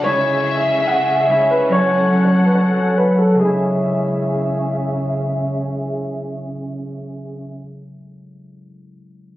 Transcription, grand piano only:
0.04 C#5
0.57 E5
0.78 E5
0.87 F#5
1.20 E5
1.30 E5
1.51 B4
1.72 C#5
2.25 C#5
2.45 B4
2.55 C#5
2.98 B4
3.18 A4
3.39 G#4

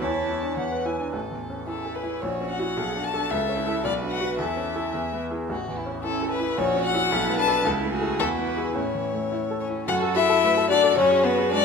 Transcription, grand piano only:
0.01 E2
0.15 C#5
0.30 E4
0.43 D4
0.57 E2
0.72 B4
0.85 E4
1.00 D4
1.13 A1
1.31 E2
1.50 C#4
1.67 E4
1.86 A4
2.04 E4
2.23 A#1
2.41 C#4
2.59 E4 F#4
2.77 B1
2.96 D4
3.14 D4 A4
3.31 C#2
3.49 C#4
3.67 E4 A4
3.85 B1
4.03 D4
4.20 F#4 B4
4.39 E2
4.57 C#4
4.75 E4 A4
4.93 E2
5.13 B3
5.31 E4 G#4
5.49 A1
5.68 E2
5.86 C#4
6.04 E4
6.22 A4
6.40 E4
6.58 A#1
6.76 C#4
6.94 E4 F#4
7.12 B1
7.29 B3
7.47 D4 A4
7.65 C#2
7.83 A3
8.01 E4 A4
8.19 E2
8.38 B3
8.57 E4 G#4
8.75 A2
8.94 E3
9.14 A3
9.32 E4
9.51 A4
9.70 E4
9.88 F#2
10.02 A4
10.16 F#4
10.29 A4
10.43 A3
10.57 A4
10.70 F#4
10.84 A4
10.97 F#2
11.11 G#4
11.25 B4
11.39 G#4
11.52 G#3

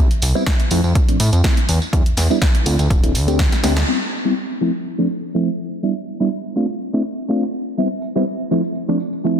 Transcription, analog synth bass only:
0.11 C2
0.22 C2
0.71 F2
0.84 F2
1.08 A2
1.20 A2
1.33 F2
1.69 E2
1.93 E2
2.06 E2
2.17 E2
2.66 D2
2.79 D2
2.90 D1
3.15 D2
3.64 D2

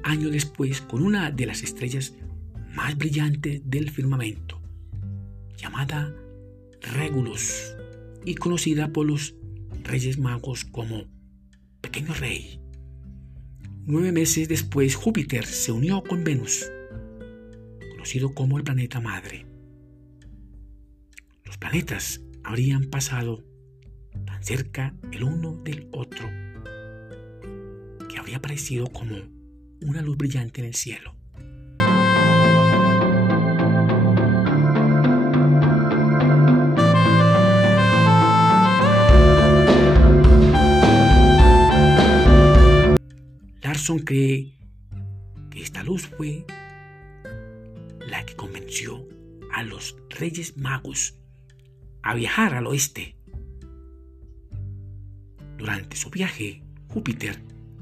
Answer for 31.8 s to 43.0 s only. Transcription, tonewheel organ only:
Already playing: A2 C4 G4 B4
32.15 A3 C4 G4 C5
34.45 D3 E4 F4 C5
36.76 A2 C4 G4 B4
39.07 E4 F4 C5
41.40 E4 F4 C5

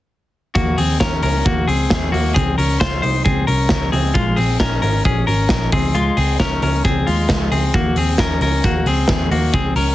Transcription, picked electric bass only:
0.55 D#2
0.78 D#2
1.23 C#2
1.46 D#2
1.67 C#2
1.91 D#2
2.13 D#2
2.36 C#2
2.58 C#2
3.03 C2
3.25 C#2
3.48 C2
3.93 C#2
4.15 A#1
4.38 A#1
4.82 G#1
5.05 A#1
5.28 G#1
5.50 A#1
5.72 C#2
6.17 C#2
6.40 C#2
6.62 C#2
6.84 C#2
7.07 D#2
7.30 C#2
7.51 C#2
7.74 D#2
7.96 D#2
8.19 D#2
8.41 C#2
8.64 D#2
8.85 C#2
9.09 D#2
9.31 D#2
9.54 C#2
9.75 C#2

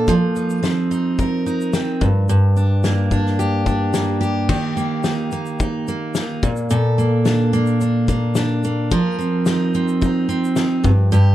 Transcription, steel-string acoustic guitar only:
Already playing: A#3 D4 A4
0.09 F3
0.36 D#4
0.63 C4
0.91 D#4
1.19 A#4
1.46 D#4
1.73 C4
2.01 G2
2.29 G2
2.57 D4
2.84 A#3
3.12 D4
3.39 G4
3.66 D4
3.94 A#3
4.21 G4
4.49 D#3 G4
4.77 A#3
5.04 D#4
5.32 A#3
5.60 D#4
5.88 A#3
6.17 D#4
6.43 A#2
6.71 A#2 A4
6.98 A#3
7.25 D4
7.53 A#3
7.81 D4
8.09 A#3
8.37 D4
8.65 A#3
8.91 F3 A#4
9.19 C4
9.47 D#4
9.75 C4
10.01 D#4
10.29 C4
10.57 D#4
10.84 G2
11.12 G2 G4

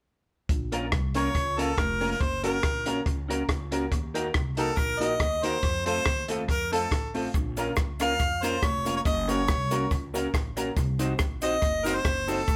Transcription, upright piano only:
0.72 A#3 C#4 F4 A#4
1.15 A#3 C#4 F4 A#4
1.58 A#3 C#4 F4 A#4
2.01 A#3 C#4 F4 A#4
2.43 A#3 C#4 F#4 A#4
2.86 A#3 C#4 F#4 A#4
3.29 A#3 C#4 F#4 A#4
3.72 A#3 C#4 F#4 A#4
4.14 A#3 D#4 F#4 A#4
4.57 A#3 D#4 F#4 A#4
5.00 A#3 D#4 F#4 A#4
5.43 A#3 D#4 F#4 A#4
5.86 A3 C4 F4 A4
6.28 A3 C4 F4 A4
6.72 A3 C4 F4 A4
7.14 A3 C4 F4 A4
7.57 A#3 C#4 F4 A#4
8.00 A#3 C#4 F4 A#4
8.43 A#3 C#4 F4 A#4
8.85 A#3 C#4 F4 A#4
9.28 A#3 C#4 F#4 A#4
9.71 A#3 C#4 F#4 A#4
10.14 A#3 C#4 F#4 A#4
10.56 A#3 C#4 F#4 A#4
10.99 C4 D#4 F#4 C5
11.42 C4 D#4 F#4 C5
11.85 C4 D#4 F#4 C5
12.28 C4 D#4 F#4 C5

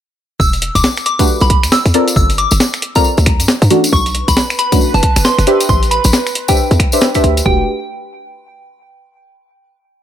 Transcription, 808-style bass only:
0.40 E1
0.75 E1
1.41 B1
1.63 E2
1.86 E2
2.16 G1
2.52 G1
3.18 D2
3.40 G2
3.62 G2
3.93 B1
4.28 B1
4.94 F#1
5.16 F#1
5.39 F#1
5.69 A1
6.05 A1
6.71 E2
7.24 D2
7.46 E1

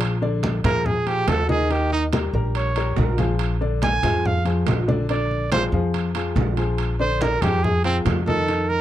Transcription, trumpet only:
0.65 A#4
0.86 G#4
1.07 G4
1.29 A4
1.50 G#4
1.72 G4
1.92 D#4
2.56 C#5
2.99 A#4
3.84 G#5
4.26 F5
5.11 D5
5.52 C5
7.00 C5
7.22 A#4
7.42 G4
7.63 G#4
7.85 C4
8.27 A4
8.69 A#4

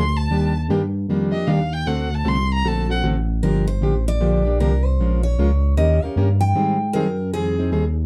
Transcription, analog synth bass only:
Already playing: D2
0.30 D#2
0.68 G2
1.08 F2
1.47 D#2
1.86 D2
2.25 C2
2.64 A#1
3.04 A1
3.42 G1
3.81 A1
4.20 A#1
4.59 C2
4.98 A#1
5.38 C#2
5.77 D#2
6.02 D#2
6.16 G2
6.56 G#2
6.94 F#2
7.33 F2
7.71 D#2

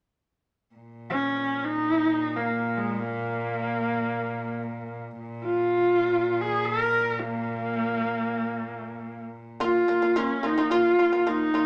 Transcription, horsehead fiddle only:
1.10 C#4
1.64 D#4
2.36 A#3
2.77 G#3
3.05 A#3
5.44 F4
6.41 G#4
6.65 A#4
7.20 A#3
9.62 F4
10.18 C#4
10.46 D#4
10.72 F4
11.17 F4
11.28 D#4

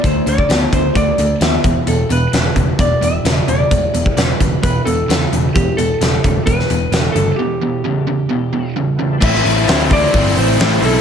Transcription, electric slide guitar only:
0.05 C5
0.29 D5
0.74 C5
0.97 D5
1.42 E5
1.88 A4
2.12 B4
2.81 D5
3.04 E5
3.49 D5
4.17 B4
4.63 B4
4.85 A4
5.54 G4
5.77 A4
6.46 B4
7.00 A4
7.12 A4
7.36 G4
9.23 E5
9.93 D5
10.39 C5
10.61 C5
10.85 A4

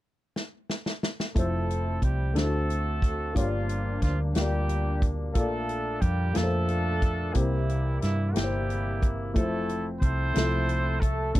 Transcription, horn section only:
1.37 A3 C4 E4 A4
2.03 G3 G4
2.35 A3 C4 F#4 A4
3.36 F3 A#3 D4 F4
4.03 F3 F4
4.35 G3 A#3 D4 G4
5.34 A3 D4 F4 A4
6.00 G3 G4
6.36 A3 D4 F4 A4
7.34 E3 E4
7.38 G3 A#3
8.01 E3 E4
8.34 G3 G4
8.38 E3 A#3 E4
9.35 E3 A3 E4 A4
9.39 C4
10.01 C4 E4 A4 C5
10.99 A3 A4
11.34 A3 C4 A4

